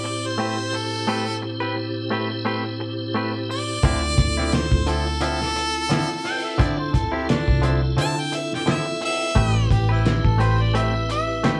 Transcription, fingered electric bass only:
3.83 4.15 D2 loud
4.18 4.68 D2 medium
4.72 6.06 D2 medium
6.60 6.94 D3 loud
6.94 7.44 D2 medium
7.48 7.94 C2 medium
7.97 9.32 D3 medium
9.36 9.67 A1 loud
9.71 10.21 A1 medium
10.25 11.59 A1 medium

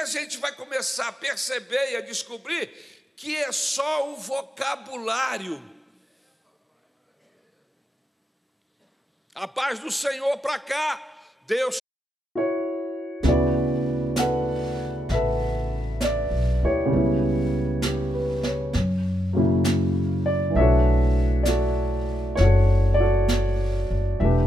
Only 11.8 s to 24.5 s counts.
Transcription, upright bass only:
13.24 15.04 D2 medium
15.09 16.27 A1 medium
16.31 16.59 B1 soft
16.63 16.90 D2 medium
16.93 18.70 C#2 medium
18.74 20.51 F#2 medium
20.55 22.33 B1 medium
22.38 23.85 F#1 medium
23.90 24.18 F#1 medium
24.21 24.47 E1 medium

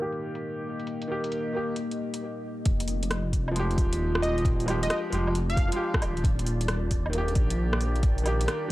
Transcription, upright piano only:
0.00 1.06 D#3 medium
0.00 1.08 A#3 medium
0.00 1.10 G4 medium
1.08 1.51 D#3 medium
1.08 1.52 A#3 medium
1.08 1.53 G4 medium
1.53 1.73 D#3 medium
1.53 1.74 A#3 medium
1.53 1.75 G4 medium
3.51 4.64 F3 medium
3.56 4.66 G#3 medium
3.56 4.68 G4 medium
4.66 5.09 F3 medium
4.66 5.11 G#3 medium
4.70 5.12 G4 loud
5.10 5.31 F3 medium
5.10 5.32 G#3 medium
5.10 5.33 G4 loud
5.68 6.21 F3 medium
5.72 6.23 G#3 medium
5.76 6.25 G4 loud
7.10 8.22 D#3 medium
7.14 8.24 A#3 medium
7.18 8.26 G4 loud
8.23 8.67 D#3 medium
8.23 8.68 A#3 medium
8.23 8.69 G4 medium
8.68 8.71 D#3 medium

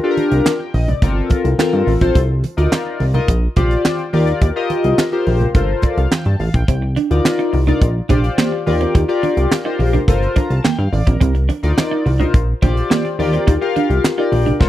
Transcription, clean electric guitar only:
6.68 6.79 C4 medium
6.82 muted clean electric guitar stroke soft
6.96 7.08 D4 medium
7.39 7.50 D#4 medium
7.53 muted clean electric guitar stroke soft
7.67 7.78 D4 medium
8.09 8.21 D4 medium
8.38 8.49 A#3 medium
8.52 muted clean electric guitar stroke soft
8.81 8.92 C4 medium
8.95 9.06 D#4 medium
9.09 muted clean electric guitar stroke soft
9.23 9.34 D4 medium
9.65 9.76 D#4 medium
9.79 muted clean electric guitar stroke soft
9.93 10.05 D4 medium
10.36 10.47 D4 medium
10.64 10.76 A#3 medium
10.79 muted clean electric guitar stroke soft
11.07 11.18 C4 medium
11.21 11.32 C4 medium
11.35 muted clean electric guitar stroke soft
11.49 11.60 D4 medium
11.91 12.03 D#4 medium
12.06 muted clean electric guitar stroke soft
12.20 12.31 D4 medium
12.62 12.74 D4 medium
12.90 13.02 A#3 medium
13.05 muted clean electric guitar stroke soft
13.33 13.44 C4 medium
13.47 13.58 D#4 medium
13.62 muted clean electric guitar stroke soft
13.76 13.87 D4 medium
14.18 14.29 D#4 medium
14.32 muted clean electric guitar stroke soft
14.46 14.58 D4 medium

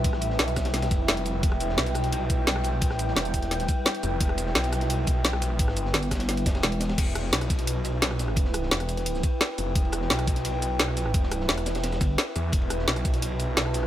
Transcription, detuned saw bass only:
0.00 0.24 A#1 loud
0.24 0.38 A1 loud
0.39 0.90 B1 loud
0.91 1.42 F1 loud
1.43 1.76 E1 loud
1.78 2.75 B1 loud
2.75 3.02 A#1 loud
3.02 3.15 A1 loud
3.16 3.67 E1 loud
4.03 4.19 F1 loud
4.21 4.54 E1 loud
4.55 5.54 B1 loud
5.54 5.76 A1 loud
5.76 5.93 G1 loud
6.46 6.62 F1 loud
6.98 7.31 E1 loud
7.33 8.70 B1 loud
8.71 9.22 E1 loud
9.58 9.74 F1 loud
9.75 10.09 E1 loud
10.10 11.47 B1 loud
11.49 12.00 E1 loud
12.36 12.52 E2 loud
12.53 12.86 E1 loud
12.88 13.86 B1 loud

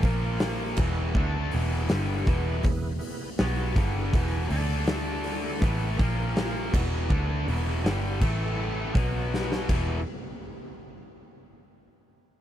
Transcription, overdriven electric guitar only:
0.05 0.78 A#2 medium
0.05 0.79 F3 loud
0.05 0.79 A#3 loud
0.79 1.15 E2 medium
0.79 1.16 B2 medium
0.79 1.16 E3 loud
1.16 1.52 D3 medium
1.16 1.53 A3 loud
1.16 1.53 D4 loud
1.53 1.89 E2 medium
1.53 1.90 B2 medium
1.53 1.90 E3 loud
1.90 2.26 G2 medium
1.90 2.27 D3 medium
1.90 2.27 G3 loud
2.27 2.63 E2 medium
2.27 2.64 B2 medium
2.27 2.64 E3 loud
2.66 2.95 E2 medium
2.66 2.95 B2 medium
3.40 3.76 B2 medium
3.40 3.76 F#3 medium
3.40 3.76 B3 loud
3.77 4.13 G2 medium
3.77 4.13 D3 medium
3.77 4.13 G3 loud
4.14 4.50 E2 medium
4.14 4.51 B2 medium
4.14 4.51 E3 loud
4.51 5.61 D3 loud
4.51 5.61 A3 medium
4.51 5.61 D4 loud
5.63 5.98 A2 loud
5.63 5.98 E3 medium
5.63 5.99 A3 loud
5.98 6.72 A#2 medium
5.98 6.72 F3 loud
5.98 6.72 A#3 loud
6.74 7.10 E2 medium
6.74 7.09 B2 medium
6.74 7.09 E3 loud
7.09 7.46 D3 medium
7.09 7.46 A3 loud
7.09 7.46 D4 loud
7.48 7.84 E2 medium
7.48 7.84 B2 loud
7.48 7.84 E3 loud
7.84 8.20 G2 medium
7.84 8.20 D3 medium
7.84 8.20 G3 medium
8.22 8.96 A2 medium
8.22 8.96 E3 loud
8.22 8.96 A3 loud
8.96 9.68 B2 medium
8.96 9.68 F#3 medium
8.96 9.68 B3 loud
9.69 9.99 E2 medium
9.69 9.99 B2 medium
9.69 10.00 E3 loud

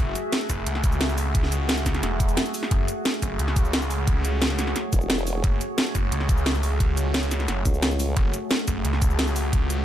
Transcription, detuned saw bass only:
0.00 0.14 F#1 loud
0.50 0.65 F#1 loud
0.67 2.02 C#2 loud
2.03 2.37 E1 loud
2.71 2.87 F#1 loud
3.22 3.38 F#1 loud
3.39 4.74 C#2 loud
5.44 5.60 F#1 loud
5.95 6.11 F#1 loud
6.12 7.47 C#2 loud
7.48 7.64 F#1 loud
8.17 8.32 F#1 loud
8.68 8.83 F#1 loud
8.85 9.84 C#2 loud

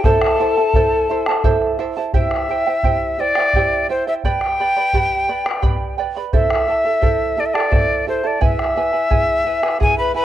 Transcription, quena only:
0.04 1.79 A5 medium
2.15 3.22 E5 medium
3.20 3.90 D5 medium
3.90 4.06 C5 medium
4.08 4.14 E5 medium
4.25 5.95 G5 loud
6.35 7.41 E5 medium
7.40 7.47 D5 medium
7.46 7.55 E5 medium
7.54 8.08 D5 medium
8.09 8.28 C5 medium
8.27 8.43 D5 medium
8.44 9.78 E5 medium
9.82 9.98 G#5 medium
9.98 10.14 B5 medium
10.15 10.24 B5 medium

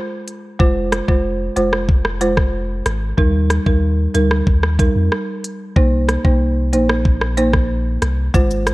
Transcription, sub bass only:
0.60 1.01 F1 loud
1.08 1.49 F1 loud
1.57 2.82 F1 medium
2.86 3.13 G#1 medium
3.18 3.59 D#2 loud
3.66 4.07 D#2 medium
4.15 4.42 D2 medium
4.47 4.88 D#2 loud
4.95 5.09 F2 medium
5.76 6.17 C2 loud
6.25 6.74 C2 loud
6.73 7.98 A#1 medium
8.02 8.29 C2 loud
8.34 8.74 G#1 loud

